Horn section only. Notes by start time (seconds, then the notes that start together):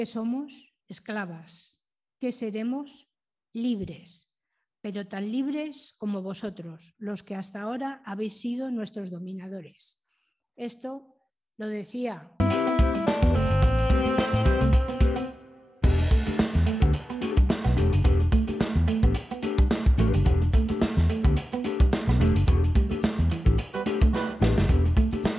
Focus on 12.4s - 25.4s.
14.18 G3 C4 E4 C5
14.45 G3 C4 E4 C5
23.74 G3 B3 F#4 B4
24.13 G3 B3 F#4 B4